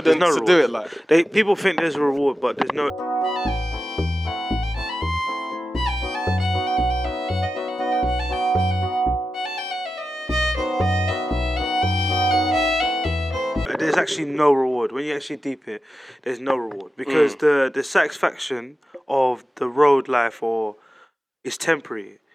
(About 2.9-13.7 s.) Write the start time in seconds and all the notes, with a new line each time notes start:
2.98 F#3 B3 D#4 F#4
3.21 F#3 B3 D#4 F#4 B5
3.36 A5
3.45 A1 G5
3.71 A3 C4 E4 A4
3.98 E2
4.25 A3 C4 E4 A4 F#5
4.51 A1
4.63 G5
4.76 A3 C4 E4 A4 A5
4.89 B5
5.01 E2 C6
5.27 A3 C4 E4 A4
5.51 A3 C4 E4 A4
5.75 B1 B5
5.88 G5
6.01 F#3 B3 D#4 F#4
6.15 A5
6.27 F#2
6.40 F#5
6.53 F#3 B3 D#4 F#4
6.66 G5
6.77 B1 F#5
6.90 G5
7.04 F#3 B3 D#4 F#4 E5
7.29 F#2 F#5
7.43 D#5
7.54 F#3 B3 D#4 F#4 E5
7.69 F#5
7.78 F#3 B3 D#4 F#4 D#5
7.92 G5
8.03 B1 F#5
8.19 A5
8.29 F#3 B3 D#4 F#4 G5
8.55 F#2 G5
8.71 F#5
8.81 F#3 B3 D#4 F#4
9.06 B1
9.35 F#5
9.45 A5
9.58 G5
9.71 F#5
9.85 E5
9.98 D#5
10.29 B1 D#5
10.56 D#3 F#3 B3 D#4 F#4 C5
10.80 F#2 D#5
11.08 D#3 F#3 B3 D#4 F#4 E5
11.30 B1 E5
11.57 D#3 F#3 B3 D#4 F#5
11.61 F#4
11.83 F#2 G5
12.08 D#3 F#3 B3 D#4 F#4
12.31 D#3 F#3 B3 D#4 F#4 F#5
12.53 A1 E5
12.80 E3 A3 C4 E4 A4 F#5
13.04 E2 E5
13.32 E3 A3 C4 E4 A4 C5
13.56 A1 E5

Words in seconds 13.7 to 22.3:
There's actually no reward when you actually deep it. There's no reward because Mm. the the satisfaction of the road life or is temporary.